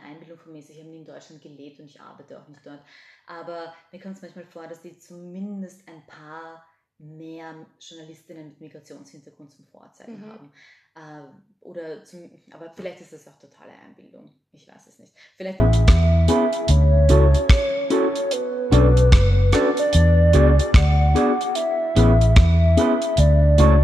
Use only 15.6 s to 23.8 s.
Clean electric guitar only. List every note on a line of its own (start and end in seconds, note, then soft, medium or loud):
16.28 16.42 C#4 medium
16.28 16.43 G#4 medium
16.28 16.43 B4 medium
17.09 17.23 C#4 medium
17.09 17.24 F#4 medium
17.09 17.24 A4 medium
17.90 18.05 C#4 medium
17.90 18.05 F#4 medium
17.90 18.05 A4 medium
18.71 18.86 F#4 medium
18.71 18.86 A4 medium
18.71 18.87 D5 medium
19.53 19.67 F#4 medium
19.53 19.67 A4 medium
19.53 19.68 D5 medium
20.33 20.48 F#4 medium
20.33 20.48 G#4 medium
20.33 20.49 D5 loud
21.15 21.29 F#4 medium
21.15 21.30 G#4 medium
21.15 21.30 D5 medium
21.96 22.10 C#4 medium
21.96 22.11 G#4 medium
21.96 22.11 B4 medium
22.77 22.91 C#4 medium
22.77 22.92 G#4 medium
22.77 22.92 B4 loud
23.58 23.73 F#4 medium
23.58 23.73 A4 medium
23.58 23.73 C#5 medium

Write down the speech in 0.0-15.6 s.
Einbildung von mir ist, ich habe nie in Deutschland gelebt und ich arbeite auch nicht dort, aber mir kommt es manchmal vor, dass die zumindest ein paar mehr Journalistinnen mit Migrationshintergrund zum Vorzeigen mhm. haben. Äh, oder zum, aber vielleicht ist das auch totale Einbildung. Ich weiß es nicht. Vielleicht